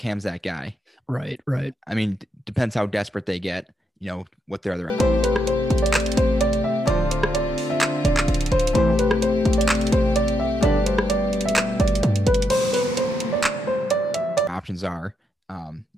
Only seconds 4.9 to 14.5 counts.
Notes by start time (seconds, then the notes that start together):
Already playing: G3 A3 D4 G4 A4 B4
4.98 A1 C2 A2 C3 E3 A3 E4 G4 C5, closed hi-hat
5.23 B4, closed hi-hat
5.36 cross-stick
5.47 C5, closed hi-hat
5.70 A1, closed hi-hat
5.78 closed hi-hat
5.82 D5, closed hi-hat
5.94 clap, closed hi-hat
6.00 closed hi-hat
6.06 closed hi-hat
6.12 closed hi-hat
6.17 A1 C5, closed hi-hat
6.41 D5, closed hi-hat
6.53 closed hi-hat
6.64 E5
6.86 D1 D2 C3 D3 F3 C4 D4 F4 C5 D5, closed hi-hat
7.11 C5, closed hi-hat
7.23 cross-stick
7.34 D5, closed hi-hat
7.58 open hi-hat
7.70 E5
7.81 clap, closed hi-hat
8.05 D1 D5, closed hi-hat
8.17 clap
8.28 D1, closed hi-hat
8.34 closed hi-hat
8.41 closed hi-hat
8.46 closed hi-hat
8.52 D1 C5, closed hi-hat
8.59 closed hi-hat
8.67 closed hi-hat
8.73 A1 C2 A2 C3 E3 A3 E4 G4 C5, closed hi-hat
8.99 B4, closed hi-hat
9.11 cross-stick
9.22 C5, closed hi-hat
9.45 A1, closed hi-hat
9.53 closed hi-hat
9.58 D5, closed hi-hat
9.69 clap, closed hi-hat
9.75 closed hi-hat
9.81 closed hi-hat
9.87 closed hi-hat
9.92 A1 C5, closed hi-hat
10.16 D5, closed hi-hat
10.28 closed hi-hat
10.39 B1 E5
10.61 G1 B1 A2 B2 D3 G3 D4 A4 B4 D5, closed hi-hat
10.86 C5, closed hi-hat
10.98 cross-stick
11.09 D5, closed hi-hat
11.33 closed hi-hat
11.41 closed hi-hat
11.45 E5, closed hi-hat
11.56 clap, closed hi-hat
11.80 G1 D5, closed hi-hat
11.88 closed hi-hat
11.95 closed hi-hat
12.03 G2, closed hi-hat
12.16 closed hi-hat
12.26 G1 B4, closed hi-hat
12.34 closed hi-hat
12.42 closed hi-hat
12.50 C5, closed hi-hat, crash, downlifter
12.73 B4, open hi-hat
12.97 C5, closed hi-hat
13.20 closed hi-hat
13.33 D5
13.43 clap, closed hi-hat
13.67 C5
13.90 D5, closed hi-hat
14.14 E5, closed hi-hat
14.37 D5, closed hi-hat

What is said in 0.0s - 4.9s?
Cam's that guy. Right, right. I mean, depends how desperate they get. You know what their other